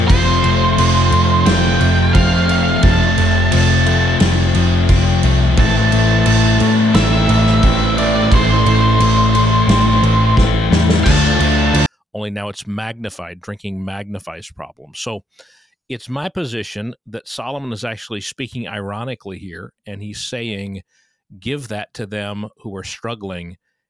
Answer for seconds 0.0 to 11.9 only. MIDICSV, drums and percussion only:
0, 0, Header, 1, 2, 480
1, 0, Start_track
1, 0, Tempo, 684932
1, 65, Time_signature, 4, 2, 24, 8
1, 8313, End_track
2, 0, Start_track
2, 0, Title_t, "Drums"
2, 67, Note_on_c, 9, 36, 113
2, 68, Note_on_c, 9, 49, 86
2, 137, Note_off_c, 9, 36, 0
2, 138, Note_off_c, 9, 49, 0
2, 307, Note_on_c, 9, 49, 62
2, 377, Note_off_c, 9, 49, 0
2, 547, Note_on_c, 9, 49, 90
2, 618, Note_off_c, 9, 49, 0
2, 786, Note_on_c, 9, 49, 61
2, 856, Note_off_c, 9, 49, 0
2, 1024, Note_on_c, 9, 49, 83
2, 1028, Note_on_c, 9, 38, 105
2, 1094, Note_off_c, 9, 49, 0
2, 1099, Note_off_c, 9, 38, 0
2, 1265, Note_on_c, 9, 49, 57
2, 1335, Note_off_c, 9, 49, 0
2, 1504, Note_on_c, 9, 49, 81
2, 1505, Note_on_c, 9, 36, 82
2, 1574, Note_off_c, 9, 49, 0
2, 1575, Note_off_c, 9, 36, 0
2, 1746, Note_on_c, 9, 49, 63
2, 1816, Note_off_c, 9, 49, 0
2, 1981, Note_on_c, 9, 49, 78
2, 1985, Note_on_c, 9, 36, 105
2, 2051, Note_off_c, 9, 49, 0
2, 2055, Note_off_c, 9, 36, 0
2, 2226, Note_on_c, 9, 49, 60
2, 2296, Note_off_c, 9, 49, 0
2, 2466, Note_on_c, 9, 49, 97
2, 2536, Note_off_c, 9, 49, 0
2, 2708, Note_on_c, 9, 49, 66
2, 2778, Note_off_c, 9, 49, 0
2, 2944, Note_on_c, 9, 49, 84
2, 2948, Note_on_c, 9, 38, 117
2, 3014, Note_off_c, 9, 49, 0
2, 3018, Note_off_c, 9, 38, 0
2, 3186, Note_on_c, 9, 49, 64
2, 3256, Note_off_c, 9, 49, 0
2, 3426, Note_on_c, 9, 49, 85
2, 3427, Note_on_c, 9, 36, 84
2, 3496, Note_off_c, 9, 49, 0
2, 3497, Note_off_c, 9, 36, 0
2, 3664, Note_on_c, 9, 49, 64
2, 3734, Note_off_c, 9, 49, 0
2, 3905, Note_on_c, 9, 49, 82
2, 3907, Note_on_c, 9, 36, 118
2, 3975, Note_off_c, 9, 49, 0
2, 3977, Note_off_c, 9, 36, 0
2, 4149, Note_on_c, 9, 49, 67
2, 4219, Note_off_c, 9, 49, 0
2, 4385, Note_on_c, 9, 49, 96
2, 4455, Note_off_c, 9, 49, 0
2, 4626, Note_on_c, 9, 49, 62
2, 4696, Note_off_c, 9, 49, 0
2, 4867, Note_on_c, 9, 49, 84
2, 4871, Note_on_c, 9, 38, 114
2, 4937, Note_off_c, 9, 49, 0
2, 4941, Note_off_c, 9, 38, 0
2, 5108, Note_on_c, 9, 49, 61
2, 5178, Note_off_c, 9, 49, 0
2, 5232, Note_on_c, 9, 38, 35
2, 5302, Note_off_c, 9, 38, 0
2, 5346, Note_on_c, 9, 49, 77
2, 5347, Note_on_c, 9, 36, 84
2, 5417, Note_off_c, 9, 36, 0
2, 5417, Note_off_c, 9, 49, 0
2, 5592, Note_on_c, 9, 49, 63
2, 5662, Note_off_c, 9, 49, 0
2, 5828, Note_on_c, 9, 36, 111
2, 5830, Note_on_c, 9, 49, 80
2, 5898, Note_off_c, 9, 36, 0
2, 5900, Note_off_c, 9, 49, 0
2, 6070, Note_on_c, 9, 49, 60
2, 6140, Note_off_c, 9, 49, 0
2, 6309, Note_on_c, 9, 49, 85
2, 6379, Note_off_c, 9, 49, 0
2, 6551, Note_on_c, 9, 49, 63
2, 6621, Note_off_c, 9, 49, 0
2, 6791, Note_on_c, 9, 49, 80
2, 6795, Note_on_c, 9, 38, 112
2, 6861, Note_off_c, 9, 49, 0
2, 6865, Note_off_c, 9, 38, 0
2, 7031, Note_on_c, 9, 49, 61
2, 7101, Note_off_c, 9, 49, 0
2, 7269, Note_on_c, 9, 36, 85
2, 7274, Note_on_c, 9, 38, 64
2, 7339, Note_off_c, 9, 36, 0
2, 7344, Note_off_c, 9, 38, 0
2, 7515, Note_on_c, 9, 38, 96
2, 7585, Note_off_c, 9, 38, 0
2, 7635, Note_on_c, 9, 38, 98
2, 7705, Note_off_c, 9, 38, 0
2, 7749, Note_on_c, 9, 36, 112
2, 7751, Note_on_c, 9, 49, 90
2, 7751, Note_on_c, 9, 57, 127
2, 7820, Note_off_c, 9, 36, 0
2, 7821, Note_off_c, 9, 49, 0
2, 7821, Note_off_c, 9, 57, 0
2, 7991, Note_on_c, 9, 49, 70
2, 8062, Note_off_c, 9, 49, 0
2, 8230, Note_on_c, 9, 49, 98
2, 8300, Note_off_c, 9, 49, 0
2, 8313, End_track
0, 0, End_of_file